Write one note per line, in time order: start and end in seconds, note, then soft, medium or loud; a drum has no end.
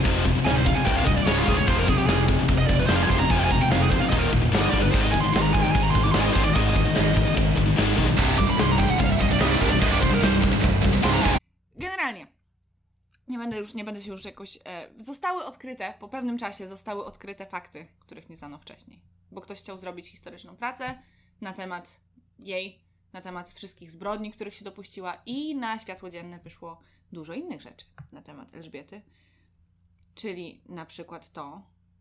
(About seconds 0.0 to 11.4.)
0.04 0.30 F1 medium
0.04 0.24 F2 medium
0.04 0.24 C3 medium
0.04 0.24 F3 medium
0.04 kick loud
0.04 crash medium
0.25 0.34 F2 medium
0.25 0.34 C3 medium
0.25 kick medium
0.35 0.44 F2 medium
0.35 0.44 C3 medium
0.45 0.71 D1 medium
0.45 0.64 F2 medium
0.45 0.64 C3 medium
0.45 0.55 G#5 loud
0.45 snare loud
0.45 crash medium
0.56 0.66 C5 medium
0.66 0.75 F2 medium
0.66 0.75 C3 medium
0.66 0.76 F5 medium
0.66 kick medium
0.75 0.84 F2 medium
0.75 0.84 C3 medium
0.75 0.85 G#5 loud
0.84 0.99 C1 medium
0.84 1.05 C2 loud
0.84 1.04 G2 loud
0.84 1.05 C3 loud
0.84 0.96 G5 loud
0.84 kick loud
0.84 crash medium
0.96 1.05 F5 medium
1.05 1.19 D1 medium
1.05 1.16 C2 medium
1.05 1.15 G2 medium
1.05 1.16 D#5 medium
1.05 kick medium
1.16 1.26 C2 medium
1.16 1.27 G2 medium
1.16 1.26 D5 medium
1.26 1.39 C#1 medium
1.26 1.45 C#2 medium
1.26 1.45 G#2 medium
1.26 1.46 C#3 loud
1.26 1.37 C#5 medium
1.26 snare medium
1.26 crash medium
1.38 1.47 F4 medium
1.46 1.60 D#1 medium
1.46 1.56 C#2 loud
1.46 1.56 G#2 medium
1.46 1.56 C#3 loud
1.46 1.58 G#4 medium
1.46 kick medium
1.57 1.66 C#2 medium
1.57 1.66 G#2 medium
1.57 1.67 C#5 loud
1.67 1.93 F1 medium
1.67 1.86 F2 medium
1.67 1.86 C3 medium
1.67 1.87 F3 medium
1.67 1.78 C5 medium
1.67 kick loud
1.67 crash medium
1.78 1.88 A#4 medium
1.87 1.98 F2 medium
1.87 1.97 C3 medium
1.87 1.98 G#4 loud
1.87 kick medium
1.98 2.07 F2 medium
1.98 2.08 C3 medium
1.98 2.06 G4 medium
2.05 2.32 F1 medium
2.05 2.27 F2 medium
2.05 2.27 C3 medium
2.05 2.19 G#4 loud
2.05 snare loud
2.05 crash medium
2.28 2.38 F2 medium
2.28 2.38 C3 medium
2.28 kick loud
2.39 2.47 F2 medium
2.39 2.47 C3 medium
2.48 2.62 F1 medium
2.48 2.67 F2 medium
2.48 2.67 C3 medium
2.48 kick loud
2.48 crash medium
2.58 2.67 D#5 medium
2.67 2.82 F1 medium
2.67 2.78 F2 medium
2.67 2.78 C3 medium
2.67 2.79 D5 medium
2.67 kick medium
2.79 2.87 F2 medium
2.79 2.88 C3 medium
2.79 2.86 B4 medium
2.87 3.02 F1 medium
2.87 3.08 F2 medium
2.87 3.09 C3 medium
2.87 3.09 F3 loud
2.87 2.95 C5 medium
2.87 snare loud
2.87 crash medium
2.96 3.03 F5 medium
3.03 3.09 G#5 medium
3.09 3.23 F1 medium
3.09 3.19 F2 medium
3.09 3.19 C3 loud
3.09 3.19 F3 loud
3.09 3.19 C6 loud
3.09 kick medium
3.20 3.29 F2 medium
3.20 3.30 C3 medium
3.20 3.30 A#5 loud
3.30 3.55 F1 loud
3.30 3.49 F2 medium
3.30 3.49 C3 medium
3.30 3.50 F3 medium
3.30 3.39 G#5 medium
3.30 kick loud
3.30 crash medium
3.39 3.44 G5 medium
3.44 3.51 G#5 medium
3.51 3.60 F2 medium
3.51 3.60 C3 loud
3.51 3.61 A#5 loud
3.51 kick medium
3.61 3.70 F2 medium
3.61 3.71 C3 medium
3.61 3.71 G5 medium
3.69 3.95 F1 medium
3.69 3.89 F2 medium
3.69 3.89 C3 medium
3.69 3.81 F5 medium
3.69 snare loud
3.69 crash medium
3.82 3.90 G#4 medium
3.90 4.01 F2 medium
3.90 4.00 C3 medium
3.90 4.01 C5 medium
3.90 kick medium
4.00 4.11 F2 medium
4.00 4.11 C3 medium
4.00 4.09 F5 loud
4.10 4.25 D#1 medium
4.10 4.30 D#2 loud
4.10 4.30 A#2 loud
4.10 4.31 D#3 loud
4.10 4.20 D#5 medium
4.10 kick loud
4.10 crash medium
4.19 4.26 A#4 medium
4.31 4.50 D#1 loud
4.31 4.40 D#2 medium
4.31 4.40 A#2 medium
4.31 kick medium
4.41 4.51 D#2 medium
4.41 4.52 A#2 medium
4.50 4.64 G1 loud
4.50 4.71 G2 medium
4.50 4.71 D3 medium
4.50 4.72 G3 medium
4.50 crash medium
4.54 snare loud
4.61 4.69 D#5 loud
4.70 4.86 G1 loud
4.70 4.81 G2 loud
4.70 4.81 D3 loud
4.70 4.82 G3 loud
4.70 4.81 D5 loud
4.70 kick medium
4.81 4.92 G2 medium
4.81 4.92 D3 medium
4.81 4.92 B4 medium
4.92 5.19 G#1 medium
4.92 5.11 G#2 medium
4.92 5.11 D#3 medium
4.92 5.12 G#3 loud
4.92 5.02 C5 medium
4.92 kick loud
4.92 crash medium
5.01 5.12 D#5 medium
5.11 5.22 G#2 medium
5.11 5.22 D#3 medium
5.11 5.22 G#5 medium
5.11 kick medium
5.20 5.31 G#2 medium
5.20 5.32 D#3 medium
5.20 5.32 C6 loud
5.32 5.59 G#1 medium
5.32 5.51 G#2 medium
5.32 5.51 D#3 medium
5.32 5.42 C6 medium
5.32 snare loud
5.32 crash medium
5.42 5.53 A#5 loud
5.53 5.64 G#2 medium
5.53 5.63 D#3 medium
5.53 5.62 G#5 loud
5.53 kick medium
5.62 5.74 G#2 medium
5.62 5.74 D#3 medium
5.62 5.71 G5 medium
5.71 5.87 G#1 medium
5.71 5.82 G#5 medium
5.71 kick loud
5.71 crash medium
5.76 5.93 G#2 medium
5.76 5.93 D#3 loud
5.83 5.90 A#5 medium
5.91 6.03 C6 loud
5.95 6.08 G#1 loud
5.95 6.04 G#2 medium
5.95 6.04 D#3 medium
5.95 kick medium
6.03 6.14 G#2 medium
6.03 6.14 D#3 loud
6.03 6.11 D6 loud
6.12 6.28 G#1 medium
6.12 6.34 G#2 medium
6.12 6.34 D#3 medium
6.12 6.20 C6 medium
6.12 snare loud
6.12 crash medium
6.16 6.34 G#3 medium
6.16 6.27 G#5 medium
6.24 6.33 D#5 loud
6.33 6.48 G#1 medium
6.33 6.44 G#2 loud
6.33 6.44 D#3 loud
6.33 6.44 G#3 loud
6.33 6.43 C5 medium
6.33 kick medium
6.43 6.54 G#2 medium
6.43 6.54 D#3 medium
6.43 6.54 D5 loud
6.54 6.81 G#1 medium
6.54 6.74 G#2 medium
6.54 6.74 D#3 medium
6.54 6.75 G#3 medium
6.54 7.32 D#5 medium
6.54 kick loud
6.54 crash medium
6.75 6.84 G#2 medium
6.75 6.84 D#3 medium
6.75 kick medium
6.85 6.94 G#2 medium
6.85 6.94 D#3 medium
6.95 7.23 G#1 medium
6.95 7.14 G#2 medium
6.95 7.13 D#3 medium
6.95 snare medium
6.95 crash medium
7.15 7.24 G#2 medium
7.15 7.24 D#3 medium
7.15 kick medium
7.25 7.33 G#2 medium
7.25 7.34 D#3 medium
7.34 7.50 G#1 loud
7.34 7.54 G#2 medium
7.34 7.54 D#3 loud
7.34 kick loud
7.34 crash medium
7.56 7.70 G#1 medium
7.56 7.65 G#2 medium
7.56 7.64 D#3 medium
7.56 kick medium
7.66 7.75 G#2 medium
7.66 7.75 D#3 medium
7.76 7.91 G#1 medium
7.76 7.96 G#2 medium
7.76 7.96 D#3 medium
7.76 7.97 G#3 medium
7.76 snare loud
7.76 crash medium
7.97 8.11 B1 medium
7.97 8.06 G#2 medium
7.97 8.06 D#3 loud
7.97 8.07 G#3 loud
7.97 kick medium
8.07 8.16 G#2 medium
8.07 8.17 D#3 medium
8.17 8.44 C1 loud
8.17 8.37 C2 medium
8.17 8.36 G2 medium
8.17 8.37 C3 loud
8.17 kick loud
8.17 crash medium
8.37 8.48 C2 medium
8.37 8.47 G2 medium
8.37 8.48 D6 loud
8.37 kick medium
8.48 8.56 C2 medium
8.48 8.57 G2 medium
8.48 8.59 B5 medium
8.58 8.85 C1 medium
8.58 8.77 C2 medium
8.58 8.77 G2 medium
8.58 8.71 C6 loud
8.58 snare loud
8.58 crash medium
8.71 8.80 A#5 loud
8.78 8.88 C2 medium
8.78 8.87 G2 medium
8.78 8.90 G5 loud
8.78 kick medium
8.88 8.97 C2 medium
8.88 8.98 G2 medium
8.88 8.99 F#5 loud
8.98 9.13 C1 medium
8.98 9.18 C2 medium
8.98 9.18 G2 medium
8.98 9.10 F5 medium
8.98 kick loud
8.98 crash medium
9.10 9.20 E5 loud
9.20 9.33 C1 medium
9.20 9.31 C2 medium
9.20 9.30 G2 medium
9.20 9.30 D#5 medium
9.20 kick medium
9.31 9.39 C2 medium
9.31 9.39 G2 medium
9.31 9.41 D5 medium
9.40 9.53 C1 medium
9.40 9.60 C2 medium
9.40 9.60 G2 medium
9.40 9.60 C3 medium
9.40 9.49 D#5 loud
9.40 snare loud
9.40 crash medium
9.49 9.60 D5 loud
9.61 9.74 C1 medium
9.61 9.70 C2 loud
9.61 9.69 G2 loud
9.61 9.70 C3 medium
9.61 9.71 A#4 medium
9.61 kick medium
9.70 9.80 C2 medium
9.70 9.80 G2 medium
9.70 9.80 D5 medium
9.80 10.07 C1 loud
9.80 10.00 C2 medium
9.80 10.00 G2 medium
9.80 10.01 C3 medium
9.80 9.91 D#5 medium
9.80 kick loud
9.80 crash medium
9.92 10.00 D5 medium
10.01 10.10 C2 medium
10.01 10.09 G2 medium
10.01 10.11 C5 medium
10.01 kick medium
10.10 10.20 C2 medium
10.10 10.20 G2 medium
10.10 10.23 A#4 loud
10.21 10.48 C1 loud
10.21 10.40 C2 medium
10.21 10.40 G2 medium
10.21 10.35 C5 medium
10.21 snare loud
10.21 crash medium
10.42 10.51 C2 medium
10.42 10.50 G2 medium
10.42 kick medium
10.51 10.59 C2 medium
10.51 10.60 G2 medium
10.60 10.77 C1 medium
10.60 10.80 C2 medium
10.60 10.80 G2 loud
10.60 kick loud
10.60 crash medium
10.81 10.97 C1 loud
10.81 10.91 C2 medium
10.81 10.90 G2 medium
10.81 kick loud
10.91 11.01 C2 medium
10.91 11.01 G2 medium
11.02 11.16 C1 loud
11.02 11.22 C2 medium
11.02 11.22 G2 medium
11.02 11.22 C3 medium
11.02 11.13 C6 loud
11.02 snare loud
11.02 crash medium
11.14 11.24 A#5 loud
11.23 11.38 E1 medium
11.23 11.33 C2 loud
11.23 11.32 G2 loud
11.23 11.33 C3 loud
11.23 11.34 G#5 medium
11.23 kick medium
11.33 11.39 C2 medium
11.33 11.39 G2 medium
11.33 11.39 G5 medium